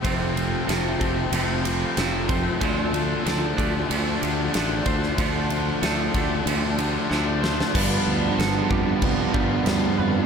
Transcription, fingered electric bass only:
\new Staff \with { instrumentName = "Fingered electric bass" } { \clef bass \time 4/4 \key d \minor \tempo 4 = 94 f,,4 f,,8 f,,8 f,,4 f,,4 | d,4 d,8 d,8 d,8 d,8 a,,8 d,8 | d,4 d,8 d,8 d,4 d,4 | \key g \mixolydian g,,8 d,8 g,,8 f,8 c,8 g,,8 d,8 f,8 | }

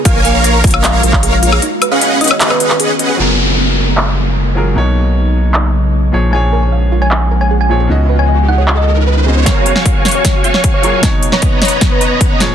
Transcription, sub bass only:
\new Staff \with { instrumentName = "Sub bass" } { \clef bass \time 4/4 \key fis \major \tempo 4 = 153 ais,,8. ais,,8. ais,,4 ais,,4. | r1 | fis,,1 | b,,2.~ b,,8 ais,,8~ |
ais,,1 | cis,1 | r1 | r1 | }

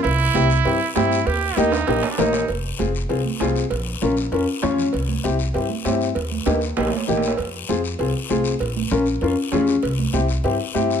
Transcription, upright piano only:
\new Staff \with { instrumentName = "Upright piano" } { \time 4/4 \key f \minor \tempo 4 = 196 r4 <c' e' g'>8 r8 <c' e' g'>8 r8 <c' e' g'>8 r8 | r4 <bes ees' g'>8 r8 <bes ees' g'>8 r8 <bes ees' bes'>8 r8 | r4 <c' f' aes'>8 r8 <c' f' aes'>8 r8 <c' f' aes'>8 r8 | r4 <des' f' bes'>8 r8 <des' f' bes'>8 r8 <des' f' des''>8 r8 |
r4 <c' e' g'>8 r8 <c' e' g'>8 r8 <c' e' g'>8 r8 | r4 <bes ees' g'>8 r8 <bes ees' g'>8 r8 <bes ees' g'>8 r8 | r4 <c' f' aes'>8 r8 <c' f' aes'>8 r8 <c' f' aes'>8 r8 | r4 <des' f' bes'>8 r8 <des' f' bes'>8 r8 <des' f' aes'>8 r8 |
r4 <c' e' g'>8 r8 <c' e' g'>8 r8 <c' e' g'>8 r8 | }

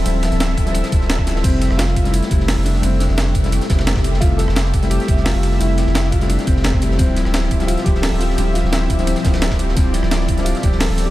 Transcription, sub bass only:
\new Staff \with { instrumentName = "Sub bass" } { \clef bass \time 4/4 \key f \major \tempo 4 = 173 d,,8. d,,8. d,,8. r16 d,,8. d,,8. | f,,8. f,,8. f,,8. r16 f,,8. f,,8. | f,,8. f,,8. f,,8. r16 f,,8. f,,8. | f,,8. f,,8. f,,8. r16 f,,8. f,,8. |
f,,8. f,,8. f,,8. r16 f,,8. f,,8. | d,,8. d,,8. d,,8. r16 d,,8. d,,8. | d,,8. d,,8. d,,8. r16 d,,8. d,,8. | d,,8. d,,8. d,,8. r16 d,,8. d,,8. | }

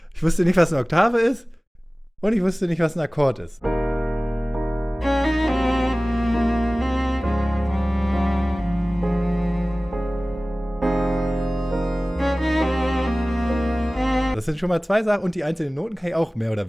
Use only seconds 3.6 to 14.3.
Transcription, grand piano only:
<<
  \new Staff \with { instrumentName = "Grand piano" } { \time 4/4 \key f \minor \tempo 4 = 67 <g bes ees' bes'>4 <g bes ees' bes'>4 <ges g bes ees' f'>4 <g bes ees' f'>4 | <f des' f'>4 <f des' f'>4 <f aes des' aes'>4 <f aes des' aes'>4 | <f c' ees' aes'>4 <f c' ees' bes'>4 <f c' ees' g'>4 <f c' ees' bes'>4 | }
  \new Staff \with { instrumentName = "Grand piano" } { \clef bass \time 4/4 \key f \minor bes,4. r2 r8 | aes,4. r2 r8 | c4. r2 r8 | }
>>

